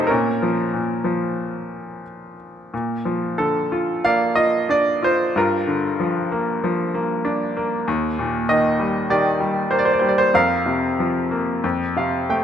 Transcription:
grand piano
Already playing: F2 C3 A3 C4 C#4 D#4 F4 A4 A#4 C5
0.07 C#4 A#4
0.11 A#2
0.43 F3
0.74 A#2
1.04 F3
2.74 A#2
3.05 F3
3.38 D3 A4
3.72 F4
4.05 A#3 D5 F5
4.36 F4 D#5
4.69 D4 D5
5.02 F4 C5
5.36 G2 F4 A#4
5.67 D3
6.00 F3
6.32 A#3
6.64 F3
6.94 A#3
7.25 D4
7.57 A#3
7.88 D#2
8.19 A#2
8.49 D#3 D#5
8.79 G3
9.10 D#3 G4 D5
9.40 G3
9.71 A#3 C5
9.79 D5
9.85 C5
9.93 D5
9.99 G3 C5
10.09 D5
10.18 C5
10.34 F2 A#4 F5
10.66 C3
11.00 F3
11.31 A#3
11.64 F2
11.96 C3 F5
12.30 A3 G5

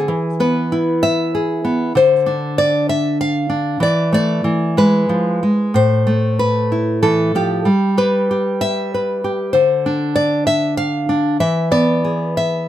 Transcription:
nylon-string guitar
Already playing: G#4
0.08 E3
0.40 B3 B4
0.72 E4
1.03 E5
1.35 G#4
1.65 B3
1.95 D3 C5
2.26 D4
2.58 D5
2.89 E5
3.21 F5
3.50 D4
3.80 E3 D5
4.13 A3 D5
4.44 E3
4.77 G#3 B4
5.09 F3
5.43 G#3
5.74 A2 C5
6.07 A3
6.39 B4
6.72 E4
7.02 E3 A4
7.35 F3 G4
7.65 G3
7.97 G4 B4
8.31 G4
8.61 E5
8.94 B4
9.24 G4
9.53 D3 C5
9.86 D4
10.16 D5
10.47 E5
10.77 F5
11.09 D4
11.40 E3 E5
11.71 B3 D5
12.04 G#4
12.37 E5

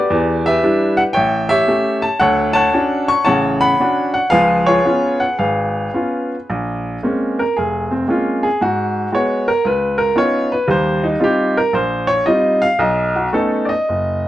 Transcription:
grand piano
Already playing: G4 B4 D5
0.10 E2
0.46 G4 B4 E5
0.63 G3 D4 E4
0.97 F#5
1.13 A1 C#5 E5 G5
1.49 G4 C#5 E5
1.68 A3 C#4 G4
2.02 A5
2.20 D2 A4 C#5 F#5
2.53 C#5 F#5 A5
2.73 C#4 D4 F#4
3.08 C#6
3.25 A1 C#3 C#5 F#5 A5
3.61 F#5 B5
3.80 C#4 D4 F#4
4.14 F#5
4.30 C#2 F3 G#4 B4 F5
4.66 F4 G#4 C#5
4.85 B3 C#4 F4
5.20 F#5
5.38 G#1 G#4 B4 F5
5.94 B3 C#4 F4
6.50 A#1
7.03 G#3 A#3 C4 C#4
7.39 A#4
7.57 F1 G#4
7.91 C4
8.08 G#3 A#3 C4 C#4 F4
8.43 G#4
8.61 G#2 F#4
9.12 G#3 B3 F#4 C#5
9.48 A#4
9.64 C#2 B4
9.98 A#4
10.15 B3 C#4 D#4 F4 C#5
10.52 B4
10.67 D#2 G3 C5
11.03 D#4
11.20 G3 C4 D#4 F4 G4
11.57 A#4
11.73 A#1 C5
12.07 C#5
12.26 G3 C4 D#4 F4 D#5
12.62 F5
12.79 B1 D#5
13.16 F#4
13.33 A3 B3 C#4 D#4 A4
13.65 D5 D#5
13.89 F#1

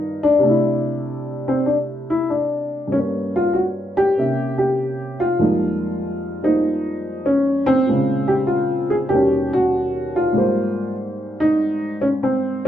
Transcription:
upright piano
Already playing: G2 D#3 D#4 F4 A#4
0.23 D4
0.39 C3 A3
0.46 D4 E4
1.48 C4
1.66 D4
2.10 E4
2.30 D4
2.87 G2
2.92 G3 A#3 C#4
2.99 C#4
3.36 F4
3.53 F#4
3.97 G4
4.17 C3 A#3 C#4 E5
4.58 G4
5.20 F4
5.39 F2 F3 G3 G#3 A#3 D#4
6.42 G3 A#3 D#4 F4 C5
7.26 C#4
7.66 C4
7.86 A#2 G#3 C4
7.91 C#3
8.28 G4
8.47 F4
8.90 G#4
9.09 D#2 B2 D#3 G4
9.14 G3 C#4
9.53 F#4
10.16 F4
10.33 G#2 G3 A#3
10.38 C5
11.40 D#4
12.01 C#4
12.23 C4

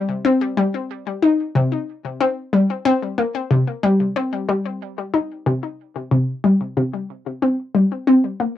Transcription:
synth arpeggio sound
Already playing: G3
0.25 C4
0.57 G3
1.23 D#4
1.55 C3
2.21 C4
2.53 G3
2.85 C4
3.18 A#3
3.51 C3
3.83 G3
4.16 C4
4.49 G3
5.14 D#4
5.46 C3
6.11 C3
6.44 G3
6.77 C3
7.42 C4
7.75 G3
8.07 C4
8.40 A#3

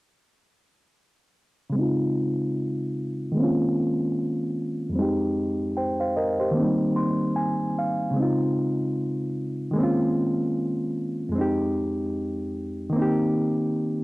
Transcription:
reed electric piano
1.70 C#3 G#3
1.75 C4 D#4
1.81 F4
3.31 D#3 G#3
3.36 A#3 C4
3.41 C#4 F4
4.89 F2 G3
4.96 G#3 C4 D#4
5.02 G4
5.77 C5 G5
6.00 C5 F5
6.16 A#4 D#5
6.40 G4 C5
6.51 D#3 A#3
6.57 C4 D#4
6.63 G3
6.96 C6
7.36 G#5
7.79 F5
8.11 C#3 G#3
8.17 C4 D#4
8.23 F4
9.71 D#3 G#3
9.76 A#3 C4
9.81 C#4 F4
11.29 F2 G#3
11.35 C4 D#4
11.41 G4
12.90 D#3 A#3
12.96 C4 D#4
13.02 G4

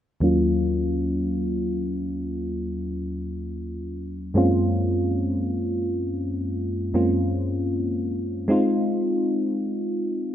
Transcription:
fm electric piano
0.20 D#2 F#3 A#3 C#4 F4
4.34 F#2 G#3 A#3 C4 C#4 F4
6.94 F#2 G#3 A#3 C4 C#4 F4
8.48 G#3 C4 D#4 F4

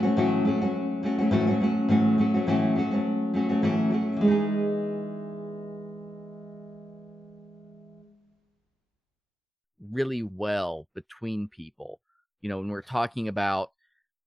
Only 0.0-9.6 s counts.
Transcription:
nylon-string guitar
0.03 F#3 A3 C#4 F#4
0.17 A2 E3 F#3 A3 C#4 F#4
0.45 F#3 A3 C#4 F#4
0.61 F#3 A3 C#4 F#4
1.03 F#3 A3 C#4 F#4
1.18 F#3 A3 C#4 F#4
1.31 A2 E3 F#3 A3 C#4 F#4
1.47 F#3 A3 C#4 F#4
1.60 F#3 A3 C#4 F#4
1.88 A2 E3 F#3 A3 C#4 F#4
2.18 F#3 A3 C#4 F#4
2.34 F#3 A3 C#4 F#4
2.47 A2 E3 F#3 A3 C#4 F#4
2.76 F#3 A3 C#4 F#4
2.91 A3 C#4 F#4
2.95 F#3
3.34 F#3 A3 C#4 F#4
3.49 F#3 A3 C#4 F#4
3.62 A2 E3 F#3 A3 C#4 F#4
3.91 F#3 A3 C#4 F#4
4.17 E3
4.21 G#3 B3
4.28 D#4 G#4

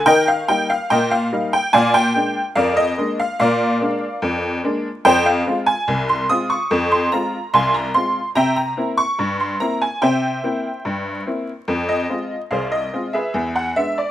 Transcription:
honky-tonk piano
0.06 D#3 A#4 D#5 G5
0.28 F5
0.48 G3 A#3 D#4 G5
0.70 F5
0.90 A#2 A#4 D#5 G5
1.11 F5
1.32 G3 A#3 D#4
1.53 G5
1.73 A#2 D5 F5 G#5
1.94 G5
2.15 G#3 A#3 D4
2.56 F2 A#4 D5 F5
2.77 D#5
2.98 G#3 A#3 D4
3.20 F5
3.40 A#2 A#4 D5 F5
3.81 G#3 A#3 D4
4.22 F2
4.64 G#3 A#3 D4
5.05 F2 C5 G5
5.26 F5
5.46 G#3 C4 F4
5.66 G#5
5.88 C2
6.09 C6
6.29 G#3 C4 F4 D#6
6.50 C#6
6.71 F2
6.92 C6
7.12 G#3 C4 F4 A#5
7.54 C2 F5 G#5 C6
7.74 A#5
7.94 G#3 C4 F4 C6
8.35 C3 E5 G5 A#5
8.56 A#5
8.77 A#3 C4 E4
8.97 C#6
9.19 G2
9.40 C6
9.60 A#3 C4 E4 A#5
9.82 G#5
10.02 C3 C5 E5 G5
10.43 A#3 C4 E4
10.85 G2
11.26 A#3 C4 E4
11.68 F2
11.89 D#5
12.09 G#3 C4 F4
12.51 C2 G#4 C5 F5
12.72 D#5
12.93 G#3 C4 F4
13.13 G#4 B4 E5
13.34 E2
13.56 F#5
13.76 G#3 B3 D4 E5
13.98 D5

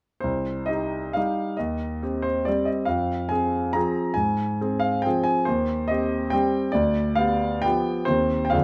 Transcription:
grand piano
0.20 C2 C5
0.66 D#4 G4 D#5
1.13 G3 D#4 G4 F5
1.57 D#2 D#5
2.03 C4 G4
2.22 C5
2.45 G3 C4 G4 D5
2.65 D#5
2.85 F2 F5
3.29 C4 G#4 G#5
3.73 F3 C4 G#4 A#5
4.14 G#2 G#5
4.61 C4 G#4
4.80 F5
5.02 F3 C4 G5
5.06 G#4
5.24 G#5
5.45 D#2 C5
5.88 C4 G4 D#5
6.30 G3 C4 G4 G5
6.72 D2 D5
7.15 B3 G4 F5
7.62 F3 B3 G4 G5
8.05 D#2 D#3 C4 G4 C5
8.45 G5
8.50 F2 D3 D4 G#4 F5

